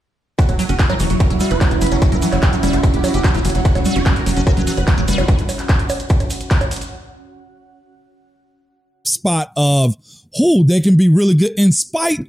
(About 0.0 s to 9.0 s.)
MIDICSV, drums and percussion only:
0, 0, Header, 1, 2, 480
1, 0, Start_track
1, 0, Tempo, 408163
1, 454, Time_signature, 4, 2, 24, 8
1, 10639, End_track
2, 0, Start_track
2, 0, Title_t, "Drums"
2, 454, Note_on_c, 9, 36, 121
2, 454, Note_on_c, 9, 42, 86
2, 467, Note_on_c, 9, 82, 55
2, 571, Note_off_c, 9, 82, 0
2, 571, Note_on_c, 9, 82, 26
2, 572, Note_off_c, 9, 36, 0
2, 572, Note_off_c, 9, 42, 0
2, 574, Note_on_c, 9, 42, 54
2, 574, Note_on_c, 9, 60, 38
2, 688, Note_off_c, 9, 82, 0
2, 692, Note_off_c, 9, 42, 0
2, 692, Note_off_c, 9, 60, 0
2, 694, Note_on_c, 9, 46, 107
2, 704, Note_on_c, 9, 82, 88
2, 811, Note_off_c, 9, 46, 0
2, 814, Note_on_c, 9, 42, 55
2, 818, Note_off_c, 9, 82, 0
2, 818, Note_on_c, 9, 82, 43
2, 931, Note_off_c, 9, 42, 0
2, 934, Note_on_c, 9, 36, 120
2, 934, Note_on_c, 9, 39, 127
2, 934, Note_on_c, 9, 42, 59
2, 935, Note_off_c, 9, 82, 0
2, 936, Note_on_c, 9, 82, 57
2, 1051, Note_off_c, 9, 36, 0
2, 1051, Note_off_c, 9, 39, 0
2, 1051, Note_off_c, 9, 42, 0
2, 1053, Note_off_c, 9, 82, 0
2, 1054, Note_on_c, 9, 42, 55
2, 1054, Note_on_c, 9, 60, 77
2, 1059, Note_on_c, 9, 82, 26
2, 1171, Note_off_c, 9, 82, 0
2, 1171, Note_on_c, 9, 82, 86
2, 1172, Note_off_c, 9, 42, 0
2, 1172, Note_off_c, 9, 60, 0
2, 1174, Note_on_c, 9, 46, 108
2, 1288, Note_off_c, 9, 82, 0
2, 1291, Note_off_c, 9, 46, 0
2, 1294, Note_on_c, 9, 42, 58
2, 1294, Note_on_c, 9, 82, 41
2, 1411, Note_off_c, 9, 42, 0
2, 1411, Note_off_c, 9, 82, 0
2, 1412, Note_on_c, 9, 82, 54
2, 1414, Note_on_c, 9, 36, 117
2, 1414, Note_on_c, 9, 42, 83
2, 1414, Note_on_c, 9, 60, 40
2, 1530, Note_off_c, 9, 82, 0
2, 1532, Note_off_c, 9, 36, 0
2, 1532, Note_off_c, 9, 42, 0
2, 1532, Note_off_c, 9, 60, 0
2, 1534, Note_on_c, 9, 42, 55
2, 1535, Note_on_c, 9, 82, 28
2, 1645, Note_off_c, 9, 82, 0
2, 1645, Note_on_c, 9, 82, 102
2, 1651, Note_off_c, 9, 42, 0
2, 1654, Note_on_c, 9, 46, 108
2, 1762, Note_off_c, 9, 82, 0
2, 1768, Note_on_c, 9, 82, 39
2, 1771, Note_off_c, 9, 46, 0
2, 1774, Note_on_c, 9, 42, 54
2, 1885, Note_off_c, 9, 82, 0
2, 1891, Note_off_c, 9, 42, 0
2, 1894, Note_on_c, 9, 36, 123
2, 1894, Note_on_c, 9, 39, 118
2, 1894, Note_on_c, 9, 42, 83
2, 1894, Note_on_c, 9, 60, 76
2, 1897, Note_on_c, 9, 82, 59
2, 2009, Note_off_c, 9, 82, 0
2, 2009, Note_on_c, 9, 82, 29
2, 2011, Note_off_c, 9, 36, 0
2, 2011, Note_off_c, 9, 39, 0
2, 2011, Note_off_c, 9, 42, 0
2, 2011, Note_off_c, 9, 60, 0
2, 2014, Note_on_c, 9, 42, 55
2, 2126, Note_off_c, 9, 82, 0
2, 2130, Note_on_c, 9, 82, 102
2, 2132, Note_off_c, 9, 42, 0
2, 2134, Note_on_c, 9, 46, 105
2, 2194, Note_on_c, 9, 42, 69
2, 2248, Note_off_c, 9, 82, 0
2, 2249, Note_on_c, 9, 82, 42
2, 2251, Note_off_c, 9, 46, 0
2, 2254, Note_off_c, 9, 42, 0
2, 2254, Note_on_c, 9, 42, 58
2, 2254, Note_on_c, 9, 60, 38
2, 2367, Note_off_c, 9, 82, 0
2, 2371, Note_off_c, 9, 42, 0
2, 2371, Note_off_c, 9, 60, 0
2, 2374, Note_on_c, 9, 36, 127
2, 2374, Note_on_c, 9, 42, 80
2, 2376, Note_on_c, 9, 82, 58
2, 2491, Note_off_c, 9, 36, 0
2, 2491, Note_off_c, 9, 42, 0
2, 2493, Note_off_c, 9, 82, 0
2, 2494, Note_on_c, 9, 42, 55
2, 2495, Note_on_c, 9, 82, 28
2, 2610, Note_off_c, 9, 82, 0
2, 2610, Note_on_c, 9, 82, 101
2, 2611, Note_off_c, 9, 42, 0
2, 2614, Note_on_c, 9, 46, 116
2, 2727, Note_off_c, 9, 82, 0
2, 2731, Note_off_c, 9, 46, 0
2, 2733, Note_on_c, 9, 39, 39
2, 2733, Note_on_c, 9, 42, 51
2, 2733, Note_on_c, 9, 60, 74
2, 2739, Note_on_c, 9, 82, 45
2, 2849, Note_off_c, 9, 82, 0
2, 2849, Note_on_c, 9, 82, 53
2, 2851, Note_off_c, 9, 39, 0
2, 2851, Note_off_c, 9, 42, 0
2, 2851, Note_off_c, 9, 60, 0
2, 2854, Note_on_c, 9, 36, 127
2, 2854, Note_on_c, 9, 39, 127
2, 2854, Note_on_c, 9, 42, 56
2, 2966, Note_off_c, 9, 82, 0
2, 2971, Note_off_c, 9, 36, 0
2, 2971, Note_off_c, 9, 39, 0
2, 2971, Note_off_c, 9, 42, 0
2, 2974, Note_on_c, 9, 42, 54
2, 2979, Note_on_c, 9, 82, 26
2, 3091, Note_off_c, 9, 42, 0
2, 3094, Note_on_c, 9, 46, 112
2, 3094, Note_on_c, 9, 60, 41
2, 3096, Note_off_c, 9, 82, 0
2, 3096, Note_on_c, 9, 82, 89
2, 3211, Note_off_c, 9, 46, 0
2, 3211, Note_off_c, 9, 60, 0
2, 3212, Note_off_c, 9, 82, 0
2, 3212, Note_on_c, 9, 82, 38
2, 3214, Note_on_c, 9, 42, 58
2, 3329, Note_off_c, 9, 82, 0
2, 3331, Note_off_c, 9, 42, 0
2, 3334, Note_on_c, 9, 36, 121
2, 3334, Note_on_c, 9, 42, 82
2, 3337, Note_on_c, 9, 82, 55
2, 3448, Note_off_c, 9, 82, 0
2, 3448, Note_on_c, 9, 82, 27
2, 3451, Note_off_c, 9, 36, 0
2, 3452, Note_off_c, 9, 42, 0
2, 3454, Note_on_c, 9, 42, 56
2, 3566, Note_off_c, 9, 82, 0
2, 3572, Note_off_c, 9, 42, 0
2, 3574, Note_on_c, 9, 46, 116
2, 3574, Note_on_c, 9, 60, 79
2, 3574, Note_on_c, 9, 82, 102
2, 3691, Note_off_c, 9, 46, 0
2, 3691, Note_off_c, 9, 60, 0
2, 3692, Note_off_c, 9, 82, 0
2, 3694, Note_on_c, 9, 42, 54
2, 3696, Note_on_c, 9, 82, 42
2, 3811, Note_off_c, 9, 42, 0
2, 3814, Note_off_c, 9, 82, 0
2, 3814, Note_on_c, 9, 36, 119
2, 3814, Note_on_c, 9, 39, 126
2, 3814, Note_on_c, 9, 42, 80
2, 3826, Note_on_c, 9, 82, 57
2, 3931, Note_off_c, 9, 36, 0
2, 3931, Note_off_c, 9, 39, 0
2, 3931, Note_off_c, 9, 42, 0
2, 3932, Note_off_c, 9, 82, 0
2, 3932, Note_on_c, 9, 82, 31
2, 3934, Note_on_c, 9, 42, 52
2, 3934, Note_on_c, 9, 60, 38
2, 4050, Note_off_c, 9, 82, 0
2, 4051, Note_off_c, 9, 42, 0
2, 4051, Note_off_c, 9, 60, 0
2, 4054, Note_on_c, 9, 46, 114
2, 4054, Note_on_c, 9, 82, 94
2, 4114, Note_on_c, 9, 42, 67
2, 4168, Note_off_c, 9, 82, 0
2, 4168, Note_on_c, 9, 82, 38
2, 4171, Note_off_c, 9, 46, 0
2, 4174, Note_off_c, 9, 42, 0
2, 4174, Note_on_c, 9, 42, 57
2, 4286, Note_off_c, 9, 82, 0
2, 4292, Note_off_c, 9, 42, 0
2, 4294, Note_on_c, 9, 36, 127
2, 4294, Note_on_c, 9, 42, 81
2, 4295, Note_on_c, 9, 82, 49
2, 4411, Note_off_c, 9, 36, 0
2, 4412, Note_off_c, 9, 42, 0
2, 4413, Note_off_c, 9, 82, 0
2, 4414, Note_on_c, 9, 42, 51
2, 4414, Note_on_c, 9, 60, 79
2, 4418, Note_on_c, 9, 82, 29
2, 4526, Note_off_c, 9, 82, 0
2, 4526, Note_on_c, 9, 82, 96
2, 4532, Note_off_c, 9, 42, 0
2, 4532, Note_off_c, 9, 60, 0
2, 4534, Note_on_c, 9, 46, 112
2, 4644, Note_off_c, 9, 82, 0
2, 4652, Note_off_c, 9, 46, 0
2, 4653, Note_on_c, 9, 82, 46
2, 4654, Note_on_c, 9, 42, 52
2, 4771, Note_off_c, 9, 82, 0
2, 4772, Note_off_c, 9, 42, 0
2, 4774, Note_on_c, 9, 36, 127
2, 4774, Note_on_c, 9, 39, 127
2, 4774, Note_on_c, 9, 42, 52
2, 4774, Note_on_c, 9, 60, 42
2, 4774, Note_on_c, 9, 82, 57
2, 4891, Note_off_c, 9, 36, 0
2, 4891, Note_off_c, 9, 82, 0
2, 4892, Note_off_c, 9, 39, 0
2, 4892, Note_off_c, 9, 42, 0
2, 4892, Note_off_c, 9, 60, 0
2, 4894, Note_on_c, 9, 42, 53
2, 4896, Note_on_c, 9, 82, 26
2, 5012, Note_off_c, 9, 42, 0
2, 5014, Note_off_c, 9, 82, 0
2, 5014, Note_on_c, 9, 46, 113
2, 5025, Note_on_c, 9, 82, 99
2, 5132, Note_off_c, 9, 46, 0
2, 5134, Note_on_c, 9, 42, 55
2, 5136, Note_off_c, 9, 82, 0
2, 5136, Note_on_c, 9, 82, 44
2, 5252, Note_off_c, 9, 42, 0
2, 5254, Note_off_c, 9, 82, 0
2, 5254, Note_on_c, 9, 36, 120
2, 5254, Note_on_c, 9, 42, 77
2, 5254, Note_on_c, 9, 60, 81
2, 5259, Note_on_c, 9, 82, 49
2, 5372, Note_off_c, 9, 36, 0
2, 5372, Note_off_c, 9, 42, 0
2, 5372, Note_off_c, 9, 60, 0
2, 5374, Note_on_c, 9, 42, 52
2, 5377, Note_off_c, 9, 82, 0
2, 5381, Note_on_c, 9, 82, 25
2, 5490, Note_off_c, 9, 82, 0
2, 5490, Note_on_c, 9, 82, 107
2, 5492, Note_off_c, 9, 42, 0
2, 5494, Note_on_c, 9, 46, 112
2, 5608, Note_off_c, 9, 82, 0
2, 5612, Note_off_c, 9, 46, 0
2, 5614, Note_on_c, 9, 42, 52
2, 5614, Note_on_c, 9, 60, 39
2, 5618, Note_on_c, 9, 82, 43
2, 5732, Note_off_c, 9, 42, 0
2, 5732, Note_off_c, 9, 60, 0
2, 5734, Note_on_c, 9, 36, 124
2, 5734, Note_on_c, 9, 39, 117
2, 5734, Note_on_c, 9, 42, 77
2, 5736, Note_off_c, 9, 82, 0
2, 5739, Note_on_c, 9, 82, 57
2, 5849, Note_off_c, 9, 82, 0
2, 5849, Note_on_c, 9, 82, 30
2, 5851, Note_off_c, 9, 39, 0
2, 5851, Note_off_c, 9, 42, 0
2, 5852, Note_off_c, 9, 36, 0
2, 5854, Note_on_c, 9, 42, 53
2, 5966, Note_off_c, 9, 82, 0
2, 5972, Note_off_c, 9, 42, 0
2, 5974, Note_on_c, 9, 46, 112
2, 5974, Note_on_c, 9, 82, 103
2, 6034, Note_on_c, 9, 42, 63
2, 6091, Note_off_c, 9, 46, 0
2, 6091, Note_off_c, 9, 82, 0
2, 6094, Note_off_c, 9, 42, 0
2, 6094, Note_on_c, 9, 42, 52
2, 6094, Note_on_c, 9, 60, 83
2, 6098, Note_on_c, 9, 82, 42
2, 6212, Note_off_c, 9, 42, 0
2, 6212, Note_off_c, 9, 60, 0
2, 6213, Note_off_c, 9, 82, 0
2, 6213, Note_on_c, 9, 82, 50
2, 6214, Note_on_c, 9, 36, 127
2, 6214, Note_on_c, 9, 42, 76
2, 6330, Note_off_c, 9, 82, 0
2, 6332, Note_off_c, 9, 36, 0
2, 6332, Note_off_c, 9, 42, 0
2, 6334, Note_on_c, 9, 42, 51
2, 6337, Note_on_c, 9, 82, 29
2, 6452, Note_off_c, 9, 42, 0
2, 6454, Note_on_c, 9, 46, 114
2, 6454, Note_on_c, 9, 60, 43
2, 6455, Note_off_c, 9, 82, 0
2, 6456, Note_on_c, 9, 82, 99
2, 6572, Note_off_c, 9, 46, 0
2, 6572, Note_off_c, 9, 60, 0
2, 6572, Note_off_c, 9, 82, 0
2, 6572, Note_on_c, 9, 82, 44
2, 6574, Note_on_c, 9, 39, 37
2, 6574, Note_on_c, 9, 42, 50
2, 6689, Note_off_c, 9, 82, 0
2, 6692, Note_off_c, 9, 39, 0
2, 6692, Note_off_c, 9, 42, 0
2, 6693, Note_on_c, 9, 82, 56
2, 6694, Note_on_c, 9, 36, 127
2, 6694, Note_on_c, 9, 39, 124
2, 6694, Note_on_c, 9, 42, 55
2, 6810, Note_off_c, 9, 82, 0
2, 6812, Note_off_c, 9, 36, 0
2, 6812, Note_off_c, 9, 39, 0
2, 6812, Note_off_c, 9, 42, 0
2, 6814, Note_on_c, 9, 42, 52
2, 6820, Note_on_c, 9, 82, 25
2, 6931, Note_off_c, 9, 82, 0
2, 6931, Note_on_c, 9, 82, 94
2, 6932, Note_off_c, 9, 42, 0
2, 6934, Note_on_c, 9, 46, 112
2, 6934, Note_on_c, 9, 60, 85
2, 7049, Note_off_c, 9, 82, 0
2, 7052, Note_off_c, 9, 46, 0
2, 7052, Note_off_c, 9, 60, 0
2, 7052, Note_on_c, 9, 82, 38
2, 7054, Note_on_c, 9, 42, 52
2, 7166, Note_off_c, 9, 82, 0
2, 7166, Note_on_c, 9, 82, 53
2, 7172, Note_off_c, 9, 42, 0
2, 7174, Note_on_c, 9, 36, 120
2, 7174, Note_on_c, 9, 42, 80
2, 7283, Note_off_c, 9, 82, 0
2, 7290, Note_on_c, 9, 82, 28
2, 7292, Note_off_c, 9, 36, 0
2, 7292, Note_off_c, 9, 42, 0
2, 7294, Note_on_c, 9, 42, 53
2, 7294, Note_on_c, 9, 60, 43
2, 7407, Note_off_c, 9, 82, 0
2, 7411, Note_on_c, 9, 82, 115
2, 7412, Note_off_c, 9, 42, 0
2, 7412, Note_off_c, 9, 60, 0
2, 7414, Note_on_c, 9, 46, 110
2, 7528, Note_off_c, 9, 82, 0
2, 7531, Note_off_c, 9, 46, 0
2, 7534, Note_on_c, 9, 42, 52
2, 7535, Note_on_c, 9, 82, 45
2, 7651, Note_off_c, 9, 42, 0
2, 7653, Note_off_c, 9, 82, 0
2, 7654, Note_on_c, 9, 36, 125
2, 7654, Note_on_c, 9, 39, 120
2, 7654, Note_on_c, 9, 42, 76
2, 7654, Note_on_c, 9, 82, 49
2, 7771, Note_off_c, 9, 36, 0
2, 7771, Note_off_c, 9, 39, 0
2, 7771, Note_off_c, 9, 42, 0
2, 7771, Note_off_c, 9, 82, 0
2, 7771, Note_on_c, 9, 82, 31
2, 7774, Note_on_c, 9, 42, 48
2, 7774, Note_on_c, 9, 60, 82
2, 7889, Note_off_c, 9, 82, 0
2, 7892, Note_off_c, 9, 42, 0
2, 7892, Note_off_c, 9, 60, 0
2, 7894, Note_on_c, 9, 46, 108
2, 7900, Note_on_c, 9, 82, 91
2, 7954, Note_on_c, 9, 42, 62
2, 8011, Note_off_c, 9, 46, 0
2, 8014, Note_off_c, 9, 42, 0
2, 8014, Note_on_c, 9, 42, 53
2, 8017, Note_off_c, 9, 82, 0
2, 8017, Note_on_c, 9, 82, 43
2, 8131, Note_off_c, 9, 42, 0
2, 8134, Note_off_c, 9, 82, 0
2, 10639, End_track
0, 0, End_of_file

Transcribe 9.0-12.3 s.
spot of who they can be really good in spite